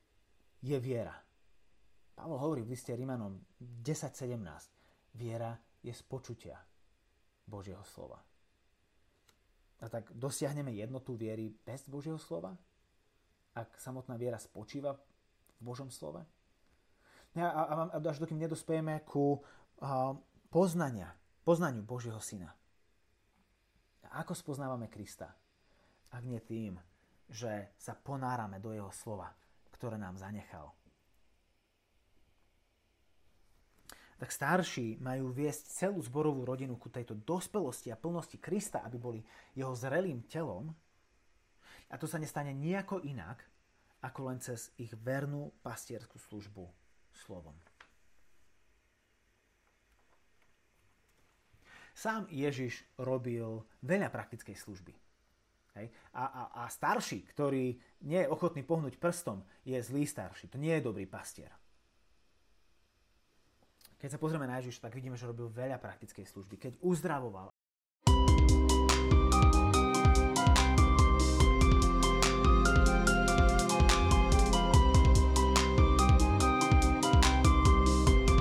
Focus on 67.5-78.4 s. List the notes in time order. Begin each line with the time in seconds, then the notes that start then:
68.07 C2 C3 G3 C4 D#4 C5 B5, kick, closed hi-hat
68.28 C2 D#3 C6, kick, closed hi-hat
68.38 kick
68.49 C2 C3, closed hi-hat
68.69 C3 B5, closed hi-hat
68.90 C3 C6, clap, closed hi-hat
69.11 C2 D#3 D6, kick
69.32 G3 G5 D#6, closed hi-hat
69.42 C2, kick
69.53 D#3 G#5, closed hi-hat
69.63 G2
69.74 C2 C3 G5 D#6, closed hi-hat
69.94 D#3 C6, closed hi-hat
70.05 C2, kick
70.15 C3, closed hi-hat
70.36 C3 F5 B5, closed hi-hat
70.47 C2, kick
70.57 C3 G5 C6, clap, closed hi-hat
70.78 C2 D#3 C6 D6, kick, closed hi-hat
70.99 C2 G3 C6, kick, closed hi-hat
71.19 D#3, open hi-hat
71.40 F1 C3 G#3 F4 C6, kick, closed hi-hat
71.61 F1 F3 D6, kick, closed hi-hat
71.72 kick
71.82 F1 C3, closed hi-hat
72.03 C3 C6, closed hi-hat
72.24 G1 C3 D6, clap, closed hi-hat
72.44 G#1 F3 D#6, kick
72.65 G#3 F5 F6, closed hi-hat
72.76 F1, kick
72.86 F3 G5, closed hi-hat
73.07 C3 F5 F6, closed hi-hat
73.28 F3 D6, closed hi-hat
73.38 F1, kick
73.49 C3, closed hi-hat
73.59 closed hi-hat
73.69 C3 G#5 C6, closed hi-hat
73.80 F1, kick
73.90 C3 D6, clap, closed hi-hat
74.01 F2
74.11 F1 F3 C6, kick, closed hi-hat
74.32 F1 G#3 G5, kick, closed hi-hat
74.39 closed hi-hat
74.46 closed hi-hat
74.53 F3 F5 B5, closed hi-hat
74.73 C2 C3 G3 D#4 B5, kick, closed hi-hat
74.94 C2 D#3 C6, kick, closed hi-hat
75.05 kick
75.15 C2 C3, closed hi-hat
75.36 C3 B5, closed hi-hat
75.56 C3 C6, clap, closed hi-hat
75.78 C2 D#3 D6, kick
75.99 G3 G5 D#6, closed hi-hat
76.09 C2, kick
76.19 D#3 G#5, closed hi-hat
76.30 G2
76.40 C2 C3 G5 D#6, closed hi-hat
76.61 D#3 C6, closed hi-hat
76.72 C2, kick
76.82 C3, closed hi-hat
77.03 C3 F5 B5, closed hi-hat
77.13 C2, kick
77.24 C3 G5 C6, clap, closed hi-hat
77.44 C2 D#3 C6 D6, kick, closed hi-hat
77.65 C2 G3 C6, kick, closed hi-hat
77.86 D#3, open hi-hat
78.07 F1 C3 G#3 C4 F4 C5 C6, kick, closed hi-hat
78.28 F1 F3 D6, kick, closed hi-hat